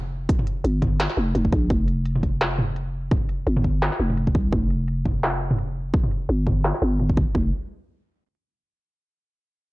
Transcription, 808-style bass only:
0, 0, Header, 1, 2, 480
1, 0, Start_track
1, 0, Tempo, 352941
1, 394, Time_signature, 4, 2, 24, 8
1, 13229, End_track
2, 0, Start_track
2, 0, Title_t, "808-style bass"
2, 0, Program_c, 0, 38
2, 0, Note_on_c, 0, 29, 95
2, 861, Note_off_c, 0, 29, 0
2, 874, Note_on_c, 0, 31, 86
2, 1472, Note_off_c, 0, 31, 0
2, 1595, Note_on_c, 0, 29, 91
2, 1826, Note_off_c, 0, 29, 0
2, 1835, Note_on_c, 0, 29, 97
2, 2058, Note_off_c, 0, 29, 0
2, 2073, Note_on_c, 0, 34, 82
2, 2297, Note_off_c, 0, 34, 0
2, 2315, Note_on_c, 0, 29, 99
2, 4701, Note_off_c, 0, 29, 0
2, 4715, Note_on_c, 0, 31, 89
2, 5313, Note_off_c, 0, 31, 0
2, 5435, Note_on_c, 0, 29, 87
2, 5914, Note_on_c, 0, 36, 82
2, 5934, Note_off_c, 0, 29, 0
2, 6138, Note_off_c, 0, 36, 0
2, 6154, Note_on_c, 0, 29, 99
2, 8541, Note_off_c, 0, 29, 0
2, 8556, Note_on_c, 0, 31, 87
2, 9153, Note_off_c, 0, 31, 0
2, 9275, Note_on_c, 0, 31, 104
2, 9872, Note_off_c, 0, 31, 0
2, 9994, Note_on_c, 0, 29, 93
2, 10218, Note_off_c, 0, 29, 0
2, 13229, End_track
0, 0, End_of_file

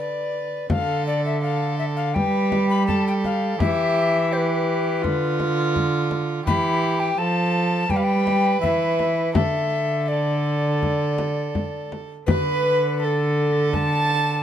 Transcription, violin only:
0, 0, Header, 1, 2, 480
1, 0, Start_track
1, 0, Tempo, 721154
1, 467, Time_signature, 4, 2, 24, 8
1, 5741, Tempo, 727273
1, 9566, End_track
2, 0, Start_track
2, 0, Title_t, "Violin"
2, 0, Program_c, 0, 40
2, 0, Note_on_c, 0, 71, 55
2, 462, Note_off_c, 0, 71, 0
2, 480, Note_on_c, 0, 69, 77
2, 929, Note_off_c, 0, 69, 0
2, 955, Note_on_c, 0, 69, 73
2, 1425, Note_off_c, 0, 69, 0
2, 1440, Note_on_c, 0, 71, 79
2, 1907, Note_off_c, 0, 71, 0
2, 1919, Note_on_c, 0, 69, 77
2, 2391, Note_on_c, 0, 67, 89
2, 2401, Note_off_c, 0, 69, 0
2, 2866, Note_off_c, 0, 67, 0
2, 2870, Note_on_c, 0, 67, 75
2, 3342, Note_on_c, 0, 65, 93
2, 3352, Note_off_c, 0, 67, 0
2, 4295, Note_off_c, 0, 65, 0
2, 4299, Note_on_c, 0, 67, 83
2, 4782, Note_on_c, 0, 69, 73
2, 4792, Note_off_c, 0, 67, 0
2, 5258, Note_off_c, 0, 69, 0
2, 5262, Note_on_c, 0, 71, 81
2, 6204, Note_off_c, 0, 71, 0
2, 6224, Note_on_c, 0, 69, 76
2, 6696, Note_off_c, 0, 69, 0
2, 6720, Note_on_c, 0, 69, 73
2, 7997, Note_off_c, 0, 69, 0
2, 8157, Note_on_c, 0, 71, 98
2, 8604, Note_off_c, 0, 71, 0
2, 8641, Note_on_c, 0, 69, 79
2, 9114, Note_on_c, 0, 81, 108
2, 9124, Note_off_c, 0, 69, 0
2, 9566, Note_off_c, 0, 81, 0
2, 9566, End_track
0, 0, End_of_file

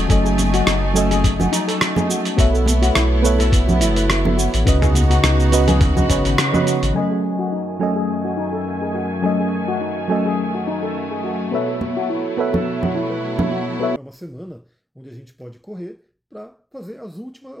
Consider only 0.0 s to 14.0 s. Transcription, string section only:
0, 0, Header, 1, 2, 480
1, 0, Start_track
1, 0, Tempo, 571429
1, 81, Time_signature, 4, 2, 24, 8
1, 11726, End_track
2, 0, Start_track
2, 0, Title_t, "String section"
2, 0, Program_c, 0, 48
2, 0, Note_on_c, 0, 54, 83
2, 0, Note_on_c, 0, 57, 89
2, 0, Note_on_c, 0, 63, 69
2, 0, Note_on_c, 0, 80, 70
2, 1966, Note_off_c, 0, 57, 0
2, 1966, Note_off_c, 0, 63, 0
2, 1967, Note_off_c, 0, 54, 0
2, 1968, Note_off_c, 0, 80, 0
2, 2005, Note_on_c, 0, 64, 84
2, 2009, Note_on_c, 0, 59, 78
2, 2010, Note_on_c, 0, 57, 79
2, 3904, Note_off_c, 0, 64, 0
2, 3906, Note_off_c, 0, 59, 0
2, 3907, Note_off_c, 0, 57, 0
2, 3921, Note_on_c, 0, 49, 84
2, 3922, Note_on_c, 0, 66, 91
2, 3923, Note_on_c, 0, 59, 75
2, 3924, Note_on_c, 0, 63, 76
2, 5822, Note_off_c, 0, 49, 0
2, 5823, Note_off_c, 0, 59, 0
2, 5823, Note_off_c, 0, 66, 0
2, 5824, Note_off_c, 0, 63, 0
2, 5843, Note_on_c, 0, 80, 81
2, 5846, Note_on_c, 0, 42, 69
2, 5846, Note_on_c, 0, 51, 61
2, 5846, Note_on_c, 0, 57, 61
2, 9649, Note_off_c, 0, 80, 0
2, 9650, Note_off_c, 0, 51, 0
2, 9651, Note_off_c, 0, 42, 0
2, 9686, Note_on_c, 0, 47, 70
2, 9690, Note_on_c, 0, 54, 68
2, 9690, Note_on_c, 0, 64, 75
2, 11726, Note_off_c, 0, 47, 0
2, 11726, Note_off_c, 0, 54, 0
2, 11726, Note_off_c, 0, 57, 0
2, 11726, Note_off_c, 0, 64, 0
2, 11726, End_track
0, 0, End_of_file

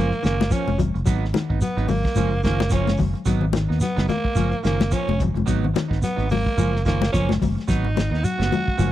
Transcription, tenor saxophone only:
0, 0, Header, 1, 2, 480
1, 0, Start_track
1, 0, Tempo, 551978
1, 925, Time_signature, 4, 2, 24, 8
1, 7754, End_track
2, 0, Start_track
2, 0, Title_t, "Tenor saxophone"
2, 0, Program_c, 0, 66
2, 0, Note_on_c, 0, 58, 96
2, 177, Note_off_c, 0, 58, 0
2, 218, Note_on_c, 0, 58, 90
2, 453, Note_on_c, 0, 61, 93
2, 467, Note_off_c, 0, 58, 0
2, 689, Note_off_c, 0, 61, 0
2, 1408, Note_on_c, 0, 59, 79
2, 1632, Note_on_c, 0, 58, 94
2, 1645, Note_off_c, 0, 59, 0
2, 2111, Note_off_c, 0, 58, 0
2, 2117, Note_on_c, 0, 58, 93
2, 2367, Note_on_c, 0, 61, 92
2, 2380, Note_off_c, 0, 58, 0
2, 2606, Note_off_c, 0, 61, 0
2, 3318, Note_on_c, 0, 59, 81
2, 3544, Note_off_c, 0, 59, 0
2, 3553, Note_on_c, 0, 58, 88
2, 4005, Note_off_c, 0, 58, 0
2, 4047, Note_on_c, 0, 58, 87
2, 4285, Note_on_c, 0, 61, 92
2, 4298, Note_off_c, 0, 58, 0
2, 4525, Note_off_c, 0, 61, 0
2, 5247, Note_on_c, 0, 59, 80
2, 5469, Note_off_c, 0, 59, 0
2, 5485, Note_on_c, 0, 58, 91
2, 5931, Note_off_c, 0, 58, 0
2, 5975, Note_on_c, 0, 58, 89
2, 6191, Note_off_c, 0, 58, 0
2, 6196, Note_on_c, 0, 61, 86
2, 6343, Note_off_c, 0, 61, 0
2, 6679, Note_on_c, 0, 63, 77
2, 7166, Note_on_c, 0, 66, 101
2, 7179, Note_off_c, 0, 63, 0
2, 7754, Note_off_c, 0, 66, 0
2, 7754, End_track
0, 0, End_of_file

